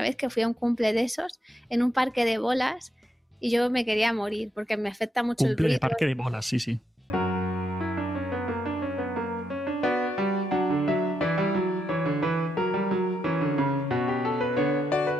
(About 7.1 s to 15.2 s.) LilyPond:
<<
  \new Staff \with { instrumentName = "Grand piano" } { \time 4/4 \key b \minor \tempo 4 = 89 << { ais'2.~ ais'8 r8 | d''4 fis''8 e''8 d''4 cis''8 b'8 | ais'2 fis'16 g'16 a'16 b'16 cis''8 d''16 b'16 | } \\ { fis'4 e'16 d'16 cis'16 b16 ais16 d'16 cis'16 b16 ais8 cis'16 d'16 | fis'4 d'4 e'2~ | e'4 cis'2 b8 fis'8 | } >> }
  \new Staff \with { instrumentName = "Grand piano" } { \clef bass \time 4/4 \key b \minor fis,2.~ fis,8 r8 | b8 g8 fis16 d16 fis8 e16 g16 fis8 e16 d16 e8 | fis16 g16 fis8 e16 d16 cis8 b,4 d4 | }
>>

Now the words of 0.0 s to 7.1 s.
vez que fui a un cumple de esos en un parque de bolas y yo me quería morir porque me afecta mucho el ruido. de parque de bolas, sí, sí.